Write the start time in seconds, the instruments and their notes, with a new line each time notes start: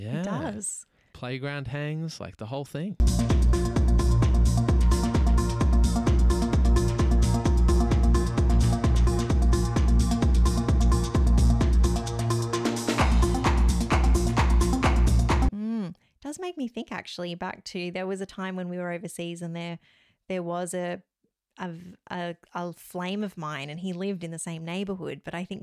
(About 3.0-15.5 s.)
Already playing: synth drone A#2
3.07 808-style bass A#1, open hi-hat, shaker
3.19 synth arpeggio sound A#3, snare, closed hi-hat
3.30 synth arpeggio sound F4, kick, snare, closed hi-hat, shaker
3.42 808-style bass A#1, closed hi-hat
3.53 808-style bass A#1, synth arpeggio sound F4, snare, open hi-hat, shaker
3.65 synth arpeggio sound A#3, closed hi-hat
3.76 kick, closed hi-hat, shaker
3.88 808-style bass A#1, synth arpeggio sound A#3, closed hi-hat
3.99 808-style bass A#1, synth arpeggio sound F4, kick, open hi-hat, shaker
4.11 closed hi-hat
4.22 synth arpeggio sound F4, kick, snare, closed hi-hat, shaker
4.34 808-style bass A#1, synth arpeggio sound A#3, closed hi-hat
4.45 808-style bass A#1, open hi-hat, shaker
4.57 synth arpeggio sound A#3, closed hi-hat
4.68 synth arpeggio sound F4, kick, closed hi-hat, shaker
4.80 808-style bass A#1, snare, closed hi-hat
4.91 808-style bass A#1, synth arpeggio sound F4, snare, open hi-hat, shaker
5.03 synth arpeggio sound A#3, snare, closed hi-hat
5.14 kick, snare, closed hi-hat, shaker
5.27 808-style bass A#1, synth arpeggio sound A#3, snare, closed hi-hat
5.38 808-style bass A#1, synth arpeggio sound F4, open hi-hat, shaker
5.49 closed hi-hat
5.61 synth arpeggio sound F4, kick, closed hi-hat, shaker
5.73 808-style bass A#1, synth arpeggio sound A#3, closed hi-hat
5.84 808-style bass A#1, open hi-hat, shaker
5.96 synth arpeggio sound A#3, closed hi-hat
6.06 synth arpeggio sound F4, kick, snare, closed hi-hat, shaker
6.19 808-style bass A#1, closed hi-hat
6.30 808-style bass A#1, synth arpeggio sound F4, open hi-hat, shaker
6.42 synth arpeggio sound A#3, closed hi-hat
6.53 kick, closed hi-hat, shaker
6.65 808-style bass A#1, synth arpeggio sound A#3, closed hi-hat
6.76 808-style bass A#1, synth arpeggio sound F4, open hi-hat, shaker
6.88 snare, closed hi-hat
6.99 synth arpeggio sound F4, kick, snare, closed hi-hat, shaker
7.11 808-style bass A#1, synth arpeggio sound A#3, closed hi-hat
7.22 808-style bass A#1, snare, open hi-hat, shaker
7.34 synth arpeggio sound A#3, closed hi-hat
7.45 synth arpeggio sound F4, kick, closed hi-hat, shaker
7.57 808-style bass A#1, closed hi-hat
7.68 808-style bass A#1, synth arpeggio sound F4, kick, open hi-hat, shaker
7.80 synth arpeggio sound A#3, closed hi-hat
7.91 kick, snare, closed hi-hat, shaker
8.03 808-style bass A#1, synth arpeggio sound A#3, closed hi-hat
8.14 808-style bass A#1, synth arpeggio sound F4, open hi-hat, shaker
8.27 closed hi-hat
8.38 synth arpeggio sound F4, kick, closed hi-hat, shaker
8.50 808-style bass A#1, synth arpeggio sound A#3, snare, closed hi-hat
8.60 808-style bass A#1, snare, open hi-hat, shaker
8.73 synth arpeggio sound A#3, closed hi-hat
8.84 synth arpeggio sound F4, kick, snare, closed hi-hat, shaker
8.95 808-style bass A#1, snare, closed hi-hat, shaker
9.07 808-style bass A#1, synth arpeggio sound F4, open hi-hat
9.19 synth arpeggio sound A#3, snare, closed hi-hat, shaker
9.30 kick, closed hi-hat, shaker
9.42 808-style bass A#1, synth arpeggio sound A#3, closed hi-hat
9.52 808-style bass A#1, synth arpeggio sound F4, open hi-hat, shaker
9.65 closed hi-hat
9.76 synth arpeggio sound F4, kick, snare, closed hi-hat, shaker
9.88 808-style bass A#1, synth arpeggio sound A#3, closed hi-hat
9.99 808-style bass A#1, open hi-hat, shaker
10.11 synth arpeggio sound A#3, closed hi-hat
10.22 synth arpeggio sound F4, kick, closed hi-hat, shaker
10.34 808-style bass A#1, closed hi-hat
10.45 808-style bass A#1, synth arpeggio sound F4, open hi-hat, shaker
10.57 synth arpeggio sound A#3, closed hi-hat
10.68 kick, closed hi-hat, shaker
10.80 808-style bass A#1, synth arpeggio sound A#3, closed hi-hat, shaker
10.92 808-style bass A#1, synth arpeggio sound F4, open hi-hat
11.04 closed hi-hat, shaker
11.14 synth arpeggio sound F4, kick, closed hi-hat, shaker
11.27 808-style bass A#1, synth arpeggio sound A#3, closed hi-hat
11.38 808-style bass A#1, kick, open hi-hat, shaker
11.50 synth arpeggio sound A#3, closed hi-hat
11.61 synth arpeggio sound F4, kick, snare, closed hi-hat, shaker
11.73 808-style bass A#1, closed hi-hat
11.84 808-style bass A#1, synth arpeggio sound F4, open hi-hat, shaker
11.96 synth arpeggio sound A#3, closed hi-hat
12.06 closed hi-hat, shaker
12.19 synth arpeggio sound A#3, snare, closed hi-hat
12.30 synth arpeggio sound F4, open hi-hat, shaker
12.42 closed hi-hat
12.53 synth arpeggio sound F4, snare, closed hi-hat, shaker
12.65 synth arpeggio sound A#3, snare, closed hi-hat
12.76 open hi-hat, shaker
12.88 synth arpeggio sound A#3, snare, closed hi-hat, open hi-hat
12.99 synth drone A#2, kick, clap, crash, shaker
13.11 808-style bass A#1, synth arpeggio sound A#3, closed hi-hat, shaker
13.22 808-style bass A#1, synth arpeggio sound F4, open hi-hat, shaker
13.34 synth arpeggio sound C4, closed hi-hat, shaker
13.45 synth arpeggio sound F4, kick, snare, clap, closed hi-hat, shaker
13.57 808-style bass A#1, synth arpeggio sound A#3, closed hi-hat, shaker
13.69 808-style bass A#1, open hi-hat, shaker
13.81 synth arpeggio sound A#3, closed hi-hat, shaker
13.92 synth arpeggio sound F4, kick, clap, closed hi-hat, shaker
14.04 808-style bass A#1, synth arpeggio sound C4, closed hi-hat, shaker
14.15 808-style bass A#1, synth arpeggio sound F4, open hi-hat, shaker
14.27 synth arpeggio sound A#3, snare, closed hi-hat, shaker
14.38 kick, snare, clap, closed hi-hat, shaker
14.50 808-style bass A#1, synth arpeggio sound A#3, closed hi-hat, shaker
14.61 808-style bass A#1, synth arpeggio sound F4, snare, open hi-hat, shaker
14.73 synth arpeggio sound C4, closed hi-hat, shaker
14.84 synth arpeggio sound F4, kick, clap, closed hi-hat, shaker
14.96 808-style bass A#1, synth arpeggio sound A#3, closed hi-hat, shaker
15.07 808-style bass A#1, kick, open hi-hat, shaker
15.19 synth arpeggio sound A#3, closed hi-hat, shaker
15.30 synth arpeggio sound F4, kick, snare, clap, closed hi-hat, shaker
15.42 808-style bass A#1, synth arpeggio sound C4, closed hi-hat, shaker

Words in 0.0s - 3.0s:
Yeah. It does. Playground hangs, like the whole thing.